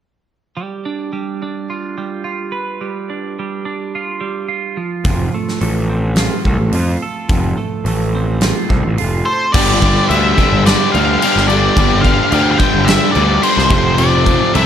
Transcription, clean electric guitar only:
0.57 G3
0.85 D4
1.13 G3
1.42 D4
1.70 F4
1.98 G3
2.24 F4
2.52 B4
2.81 G3
3.10 D4
3.39 G3
3.65 D4
3.95 F4
4.21 G3
4.48 F4
4.77 F3
5.06 F3
5.34 A3
5.61 A3
5.90 C4
6.18 F4
6.46 A3
6.75 F4
7.02 A4
7.30 F3
7.58 A3
7.87 A3
8.15 C4
8.43 F4
8.69 A3
8.98 F4
9.26 A4

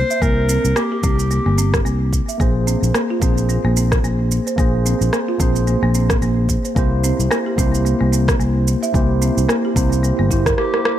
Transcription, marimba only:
0.10 E5
0.22 A#3
0.49 C4
0.77 A#3
0.92 G4
1.04 C4
1.31 A#3
1.46 A#3
1.58 C4
1.85 A#3
2.29 E5
2.40 A#3
2.67 C4
2.94 A#3
3.10 F4
3.22 C4
3.49 A#3
3.65 A#3
3.77 C4
4.04 A#3
4.47 C5
4.58 A#3
4.86 C4
5.13 A#3
5.28 F4
5.40 C4
5.67 A#3
5.83 A#3
5.95 C4
6.22 A#3
6.65 C5
6.76 A#3
7.04 C4
7.31 A#3
7.46 G4
7.58 C4
7.85 A#3
8.01 A#3
8.12 C4
8.40 A#3
8.83 E5
8.94 A#3
9.22 C4
9.49 A#3
9.65 G4
9.76 C4
10.03 A#3
10.19 A#3
10.31 E4
10.47 A#4

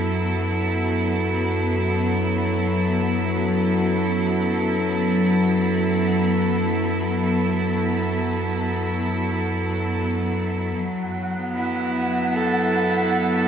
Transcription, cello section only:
Already playing: F#3 B3 E4 A4
10.78 F#3
11.38 B3
11.56 E4
12.32 A4

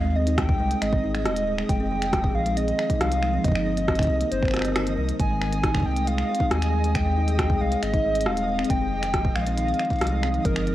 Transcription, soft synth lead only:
Already playing: F5
0.16 D#5
0.38 G5
0.81 D#5
1.25 D#5
1.69 G5
2.35 F5
2.57 D#5
3.00 F5
3.44 D#5
4.32 C5
5.20 G#5
5.85 G5
6.07 F5
6.51 G#5
6.95 G5
7.61 F5
7.83 D#5
8.26 F5
8.70 G5
9.36 F5
10.45 A#4

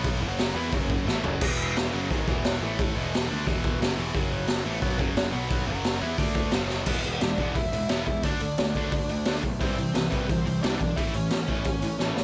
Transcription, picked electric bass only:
Already playing: B1
0.21 F#1
0.55 E2
0.73 F#1
1.07 A1
1.24 F#1
1.42 E1
1.94 F#1
2.12 G#1
2.28 E1
2.61 A1
2.97 E1
3.32 D2
3.47 E1
3.81 F#1
3.98 E1
4.15 F#1
4.66 A1
4.82 B1
5.00 F#1
5.33 B1
5.69 F#1
6.02 E2
6.19 D2
6.53 F#1
6.87 E1
7.04 E1
7.21 E1
7.39 E1
7.57 E1
7.72 E1
7.90 E1
8.07 E2
8.24 D2
8.41 D2
8.59 D2
8.76 D2
8.93 D2
9.11 D2
9.28 D2
9.44 B1
9.61 C2
9.79 C2
9.96 C2
10.13 C2
10.30 C2
10.47 C2
10.63 C2
10.81 B1
10.98 A1
11.15 A1
11.32 A1
11.49 A1
11.66 A1
11.81 A1
11.99 A1
12.16 A1

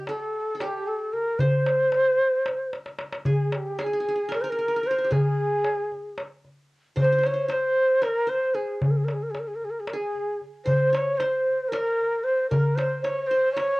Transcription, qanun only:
Already playing: G4 D#5
0.09 A4
0.55 A4
0.61 G4
1.40 C5
3.26 G#4
3.79 G#4
3.86 G#4
3.93 G#4
4.00 G#4
4.09 G#4
4.16 G#4
4.29 A#4
4.44 A#4
4.52 A#4
4.59 A#4
4.68 A#4
4.76 A#4
4.83 A#4
4.91 A#4
4.98 A#4
5.05 G4
5.11 G#4
6.96 C5
7.04 C5
7.12 C5
7.19 C5
7.26 C5
7.34 C5
7.48 C5
8.02 A#4
8.27 C5
8.54 G#4
9.93 G#4
10.66 C5
10.93 C#5
11.20 C5
11.72 A#4
12.51 A#4
12.77 C5
13.04 C#5
13.31 C5
13.56 C#5

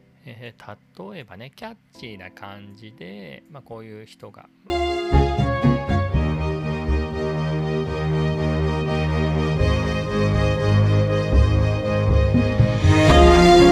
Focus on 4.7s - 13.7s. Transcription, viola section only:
4.88 G#4
5.39 C#5
5.88 C#5
6.14 G4
6.39 G4
6.63 G4
6.89 G4
7.14 G4
7.38 G4
7.62 G4
7.88 G4
8.11 G4
8.37 G4
8.61 G4
8.85 G4
9.10 G4
9.34 G4
9.58 G#4
9.83 G#4
10.08 G#4
10.33 G#4
10.58 G#4
10.83 G#4
11.08 G#4
11.33 G#4
11.58 G#4
11.84 G#4
12.09 G#4
12.34 G#4
12.58 G#4
12.84 G#4
13.09 G#4 D#5
13.60 D#4 C#5

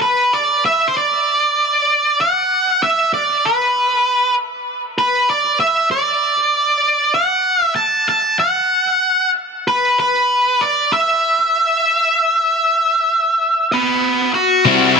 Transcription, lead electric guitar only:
0.02 B4
0.33 D5
0.66 E5
0.88 C5
0.97 D5
2.21 F#5
2.83 E5
3.14 D5
3.45 B4
4.98 B4
5.30 D5
5.60 E5
5.91 D5
7.14 F#5
7.76 A5
8.09 A5
8.39 F#5
9.68 B4
10.00 B4
10.61 D5
10.93 E5
13.72 F#4 D#5
14.34 F#4 F#5
14.95 E4 E5

